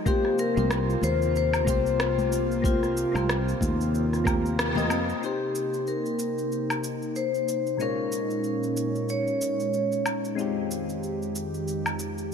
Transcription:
0.05 analog synth pad C3 A#3 F4, synth keys A#3 C4 F4 G4 C5, vibraphone G4, kick, high conga, shaker
0.25 cross-stick
0.38 vibraphone A#4, shaker
0.55 fretless electric bass C2, synth keys A#3 C4 F4 G4, high conga, shaker
0.59 synth keys C5
0.71 cross-stick, shaker
0.90 shaker
1.02 fretless electric bass D#2, vibraphone C5, high conga, shaker
1.22 shaker
1.36 vibraphone C5, shaker
1.53 low woodblock, shaker
1.65 fretless electric bass C2, synth keys A#3 C4 F4 G4, kick, high conga, shaker
1.70 synth keys C5
1.86 shaker
2.00 cross-stick, shaker
2.18 high conga, shaker
2.32 shaker
2.52 shaker
2.62 synth keys A#3 C4 F4 G4 C5, vibraphone F4, kick, high conga, shaker
2.83 cross-stick, shaker
2.97 shaker
3.12 fretless electric bass C2, synth keys A#3 C4 F4 G4, high conga, low woodblock
3.16 synth keys C5, shaker
3.29 cross-stick, shaker
3.48 shaker
3.61 fretless electric bass D#2, kick, high conga, shaker
3.81 shaker
3.95 shaker
4.13 cross-stick, shaker
4.24 synth keys A#3 C4 F4 G4 A#4, kick, high conga, low woodblock, shaker
4.46 shaker
4.59 cross-stick, shaker
4.75 synth keys A#3 C4 F4 G4 D#5, high conga, low conga, shaker
4.89 fretless electric bass F2, synth keys A#3 C4 F4 G4 D#5, low woodblock, shaker
5.09 shaker
5.20 analog synth pad C3 A#3 D#4, synth keys A#3 C4 D#4 G4, vibraphone G4, shaker
5.26 synth keys C5
5.55 shaker
5.74 shaker
5.87 vibraphone A#4, shaker
6.06 shaker
6.19 shaker
6.38 shaker
6.52 shaker
6.70 low woodblock, shaker
6.84 shaker
7.02 shaker
7.16 vibraphone C5, shaker
7.34 shaker
7.48 shaker
7.67 shaker
7.77 synth keys A#2 G#3 C#4 D#4, analog synth pad A#2 G#3 C#4 C#5, vibraphone A#4, shaker
7.82 synth keys F4 C#5
8.12 shaker
8.30 shaker
8.44 shaker
8.63 shaker
8.77 shaker
8.95 shaker
9.09 vibraphone C#5, shaker
9.27 shaker
9.41 shaker
9.60 shaker
9.73 shaker
9.92 shaker
10.06 low woodblock, shaker
10.25 shaker
10.35 analog synth pad F2 D#3 G4, synth keys G#3 C4 D#4 F4, shaker
10.41 synth keys G4
10.71 shaker
10.89 shaker
11.03 shaker
11.22 shaker
11.35 shaker
11.54 shaker
11.68 shaker
11.86 low woodblock, shaker
11.99 shaker
12.18 shaker

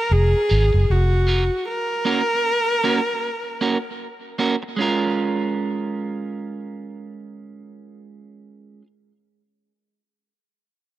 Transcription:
Already playing: viola A#4
0.11 fingered electric bass F1, viola G#4
0.49 fingered electric bass G#1, clean electric guitar A#3 C#4 F4 A#4
0.73 fingered electric bass F#1, muted clean electric guitar stroke
0.90 fingered electric bass F1, viola F#4
1.27 clean electric guitar A#3 C#4 F4 A#4
1.68 viola A#4
2.05 clean electric guitar A#3 C#4 F#4 A#4
2.84 clean electric guitar A#3 C#4 F#4 A#4
3.61 clean electric guitar A#3 C#4 F#4 A#4
4.39 clean electric guitar A#3 C#4 F#4 A#4
4.63 muted clean electric guitar stroke
4.77 clean electric guitar G#3 C#4 F4
4.82 clean electric guitar A#4

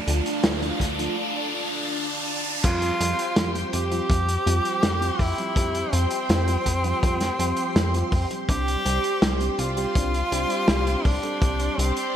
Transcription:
Already playing: string machine D4 D5 F5 A5, riser
0.07 analog synth bass D2, fm electric piano F3 A3 D4 F4, closed hi-hat
0.26 closed hi-hat
0.43 analog synth bass D2, snare, closed hi-hat
0.62 fm electric piano F3 A3 D4 F4, closed hi-hat
0.80 analog synth bass D2, kick, closed hi-hat
0.99 fm electric piano F3 A3 D4 F4, closed hi-hat
2.63 analog synth bass F2, fm electric piano F3 G3 C4 F4, tenor saxophone F4, string machine G4 C5 G5 C6, kick, closed hi-hat, crash
2.82 closed hi-hat
3.00 analog synth bass F2, fm electric piano F3 G3 C4 F4, closed hi-hat
3.19 closed hi-hat
3.36 analog synth bass F2, snare, closed hi-hat
3.55 fm electric piano F3 G3 C4 F4, closed hi-hat
3.73 analog synth bass F2, tenor saxophone G4, closed hi-hat
3.92 fm electric piano F3 G3 C4 F4, closed hi-hat
4.10 analog synth bass F2, fm electric piano F3 G3 C4 F4, kick, closed hi-hat
4.29 closed hi-hat
4.46 analog synth bass F2, fm electric piano F3 G3 C4 F4, closed hi-hat
4.65 closed hi-hat
4.83 analog synth bass F2, snare, closed hi-hat
5.01 fm electric piano F3 G3 C4 F4, closed hi-hat
5.19 analog synth bass F2, tenor saxophone E4, kick, open hi-hat
5.38 fm electric piano F3 G3 C4 G4, closed hi-hat
5.56 analog synth bass F2, fm electric piano F3 G3 C4 G4, kick, closed hi-hat
5.75 closed hi-hat
5.93 analog synth bass F2, fm electric piano F3 G3 C4 F4, tenor saxophone C4, closed hi-hat
6.11 closed hi-hat
6.29 analog synth bass F2, snare, closed hi-hat
6.48 fm electric piano F3 G3 C4 F4, closed hi-hat
6.66 analog synth bass F2, kick, closed hi-hat
6.84 fm electric piano F3 G3 C4 F4, closed hi-hat
7.03 analog synth bass F2, fm electric piano F3 G3 C4 F4, kick, closed hi-hat
7.20 snare, closed hi-hat
7.39 analog synth bass F2, fm electric piano F3 G3 C4 F4, closed hi-hat
7.57 closed hi-hat
7.76 analog synth bass F2, snare, closed hi-hat
7.94 fm electric piano F3 G3 C4 F4, closed hi-hat
8.12 analog synth bass F2, kick, open hi-hat
8.31 fm electric piano F3 G3 C4 G4, closed hi-hat
8.49 analog synth bass C2, fm electric piano G3 C4 D4 G4, tenor saxophone G4, string machine C5 D5, kick, closed hi-hat
8.68 closed hi-hat
8.85 analog synth bass C2, fm electric piano G3 C4 D4 G4, closed hi-hat
9.04 closed hi-hat
9.22 analog synth bass C2, snare, closed hi-hat
9.40 fm electric piano G3 C4 D4 G4, closed hi-hat
9.59 analog synth bass C2, tenor saxophone F4, closed hi-hat
9.77 fm electric piano G3 C4 D4 G4, closed hi-hat
9.95 analog synth bass C2, fm electric piano G3 C4 D4 G4, kick, closed hi-hat
10.14 closed hi-hat
10.32 analog synth bass C2, fm electric piano G3 C4 D4 G4, closed hi-hat
10.50 closed hi-hat
10.68 analog synth bass C2, snare, closed hi-hat
10.87 fm electric piano G3 C4 D4 G4, closed hi-hat
11.05 analog synth bass C2, tenor saxophone D4, kick, open hi-hat
11.23 fm electric piano G3 C4 D4 A4, closed hi-hat
11.42 analog synth bass C2, fm electric piano G3 C4 D4 G4, kick, closed hi-hat
11.59 closed hi-hat
11.78 analog synth bass C2, fm electric piano G3 C4 D4 G4, tenor saxophone C4, closed hi-hat
11.97 closed hi-hat

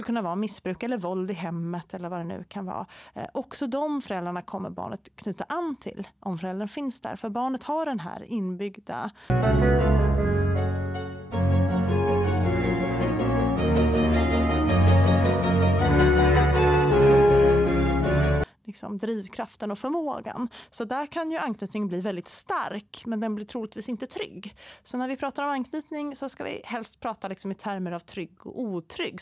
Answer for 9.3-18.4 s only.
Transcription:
Already playing: harp C#3 G#4, bassoon F#3, clarinet F#4, oboe F#4
9.30 harp A3 C#4
9.38 harp F#4, french horn section F#4 A4, clarinet F#4, violin section F#5
9.42 cello section C#2, double bass section C#2, bassoon A3, oboe A4, viola section A4, violin section C#5
9.61 harp C#3, bassoon B3, oboe B4
9.66 harp B3
9.71 harp C#4
9.75 harp F4, clarinet F4
9.79 cello section C#2, double bass section C#2, bassoon A3, oboe A4, french horn section B4, viola section B4, violin section C#5 F5
9.99 harp F#2, bassoon G#3, oboe G#4
10.04 harp A3
10.08 harp C#4
10.13 harp F#4
10.17 double bass section F#1, cello section F#2, bassoon G#3, clarinet C#4, oboe G#4
10.55 bassoon F#3, french horn section F#4 A4, oboe F#4, viola section A4, violin section C#5 F#5
10.93 french horn section F#4 A4, viola section A4, violin section C#5 F#5
11.31 double bass section F#1, cello section F#2, harp F#2, viola section A#3 A#4, bassoon A#3, clarinet A#3, french horn section C#4, flute C#5, violin section C#5, oboe C#5
11.41 harp C#3
11.50 harp F#3, viola section A#3 A#4, violin section C#5
11.60 harp C#4
11.68 double bass section F#1, cello section F#2, viola section A#3 A#4, clarinet C#4, french horn section F#4, harp A#4, violin section C#5 F#5, flute F#5
11.79 harp F#4
11.87 viola section A#3 A#4, clarinet F4, french horn section G#4, harp C#5, violin section C#5 G#5, flute G#5
11.97 harp A#5
12.06 double bass section F#1, cello section F#2, viola section A#3 A#4, harp C#5, violin section C#5
12.15 harp F#4
12.24 viola section A#3 A#4, harp C#4, clarinet D#4, french horn section F#4, violin section C#5 F#5, flute F#5
12.34 harp F#3
12.44 double bass section A#1, harp A#2, cello section A#2, bassoon F#3, viola section F#3 A#4, clarinet C#4, french horn section F4, violin section C#5 F5, flute F5
12.54 harp A#3
12.62 harp F#3, viola section F#3 A#4, violin section C#5
12.72 harp C#4
12.81 double bass section A#1, cello section A#2, viola section F#3 A#4, harp A#4, violin section C#5
12.91 harp F#4
12.99 viola section F#3 A#4, clarinet B3, french horn section D#4, harp C#5, violin section C#5 D#5, flute D#5
13.09 harp A#5
13.18 double bass section A#1, cello section A#2, viola section F#3 A#4, clarinet A#3, french horn section C#4, harp C#5, violin section C#5, flute D#5
13.24 harp F#4, flute C#5
13.37 viola section F#3 A#4, harp C#4, violin section C#5
13.47 harp F#3
13.56 cello section D#2, double bass section D#2, harp D#3, viola section F#3 A#4, clarinet F#3, french horn section A#3, violin section A#4 D#5, flute A#4, oboe D#5
13.65 harp F#3
13.74 viola section F#3 A#4, harp D#4, violin section D#5
13.84 harp A#4
13.93 cello section D#2, double bass section D#2, viola section F#3 A#4, clarinet A#3, french horn section D#4, harp F#4, violin section D#5, flute D#5
14.11 viola section F#3 A#4, clarinet C#4, french horn section F4, violin section D#5 F5, flute F5, harp A#5
14.21 harp F#5
14.30 cello section D#2, double bass section D#2, viola section F#3 A#4, violin section D#5, harp A#5
14.40 harp D#5
14.49 viola section F#3 A#4, clarinet B3, french horn section D#4, harp A#4, violin section D#5, flute D#5
14.59 harp D#4
14.68 double bass section F#1, cello section F#2, harp F#2, viola section F#3 A#4, clarinet A#3, bassoon A#3, french horn section C#4, violin section C#5 D#5, flute C#5
14.77 harp D#3
14.86 harp F#3, viola section F#3 A#4, flute D#5, violin section D#5
14.91 flute C#5
14.95 harp D#4
15.03 double bass section F#1, cello section F#2, viola section F#3 A#4, harp A#4, flute B4, violin section D#5
15.08 flute C#5
15.14 harp F#4
15.23 viola section F#3 A#4, clarinet G#3, french horn section B3, violin section B4 D#5, flute B4, harp D#5
15.32 harp A#5
15.41 double bass section F#1, cello section F#2, clarinet F#3, viola section F#3 A#4, french horn section A#3, flute A#4, violin section A#4 D#5, harp D#5
15.51 harp F#4
15.61 viola section F#3 A#4, harp D#4, violin section D#5
15.70 harp F#3
15.78 double bass section D2, cello section D3, harp D3, viola section F#3 B4, bassoon B3, clarinet D4, french horn section F#4, flute F#5, oboe F#5, violin section F#5
15.89 harp D4
15.98 harp F#3, viola section F#3 B4, violin section F#5
16.16 double bass section D2, cello section D3, viola section F#3 B4, harp B4, violin section F#5
16.26 harp F#4
16.34 viola section F#3 B4, clarinet G#4, french horn section B4, harp F#5, violin section F#5 B5, flute B5
16.45 harp B5
16.52 double bass section D2, cello section D3, viola section F#3 B4, clarinet F#4, french horn section A4, violin section F#5 A5, harp F#5, flute A5 B5
16.63 harp F#4
16.72 harp F#3, viola section F#3 B4, violin section F#5
16.82 harp D4
16.90 double bass section C#2, harp C#3, cello section C#3, viola section F3 G#4, bassoon G#3, clarinet F4, french horn section G#4, violin section C#5 G#5, oboe F5, flute G#5
17.01 harp F3
17.09 viola section F3 G#4, harp C#4, violin section C#5
17.27 double bass section C#2, cello section C#3, viola section F3 G#4, harp F4, violin section C#5
17.38 harp C#5
17.47 viola section F3 G#4, violin section C#5, harp G#5
17.56 harp F5
17.65 double bass section C#2, cello section C#3, viola section F3 G#4, clarinet C#4, french horn section F4, violin section C#5 F5, flute F5, harp G#5
17.75 harp C#5
17.83 viola section F3 G#4, harp G#4, violin section C#5
17.94 harp C#4
18.02 double bass section D2, cello section D3, harp D3, clarinet A3, bassoon A3, viola section A3 F#4, french horn section D4, violin section C#5 D5, flute D5, oboe F#5
18.13 harp A3
18.22 viola section A3 F#4, harp C#4, violin section C#5
18.32 harp F#4
18.40 double bass section D2, cello section D3, bassoon A3, clarinet D4, french horn section F#4, viola section F#4, oboe F#5, flute F#5

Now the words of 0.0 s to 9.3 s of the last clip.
kunna vara missbruk eller våld i hemmet eller vad det nu kan vara. Eh, också de föräldrarna kommer barnet knyta an till om föräldern finns där. För barnet har den här inbyggda